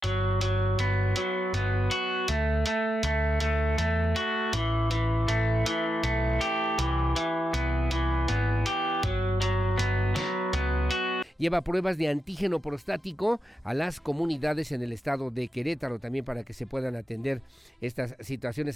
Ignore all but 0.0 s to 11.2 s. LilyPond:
<<
  \new Staff \with { instrumentName = "Clean electric guitar" } { \time 6/8 \key g \major \tempo 4. = 53 fis8 fis8 b8 fis8 b8 fis'8 | a8 a8 a8 a8 a8 fis'8 | e8 e8 a8 e8 a8 g'8 | e8 e8 b8 e8 b8 g'8 |
fis8 fis8 b8 fis8 b8 fis'8 | }
  \new Staff \with { instrumentName = "Picked electric bass" } { \clef bass \time 6/8 \key g \major g,,4 g,,8 r8 g,,8 r8 | d,8 r8 d,4 e,8 r8 | a,,4 a,,8 r8 b,,8 r8 | c,8 r8 c,4 aes,,8 r8 |
g,,4 g,,8 r8 cis,8 r8 | }
  \new DrumStaff \with { instrumentName = "Drums" } \drummode { \time 6/8 hh8 hh8 hh8 hh8 hh8 hh8 | hh8 hh8 hh8 hh8 hh8 hh8 | hh8 hh8 hh8 hh8 hh8 hh8 | hh8 hh8 hh8 hh8 hh8 hh8 |
<hh bd>8 hh8 hh8 <hh sn>8 hh8 hh8 | }
>>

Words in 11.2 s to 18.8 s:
lleva pruebas de antígeno prostático a las comunidades en el estado de Querétaro, también para que se puedan atender estas situaciones.